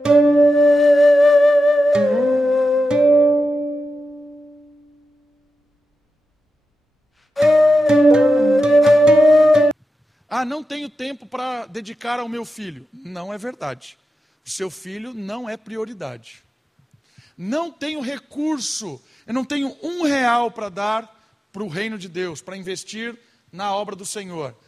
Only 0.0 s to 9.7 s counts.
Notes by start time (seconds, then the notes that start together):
0.05 D4 D5
1.93 G#3 C5
2.25 C4
2.91 D4
7.37 D#5
7.42 D#4
7.87 D4 D5
8.11 C4 C5
8.44 G#3
8.60 D4 D5
8.82 D4 D5
9.07 D#4 D#5
9.54 D4 D5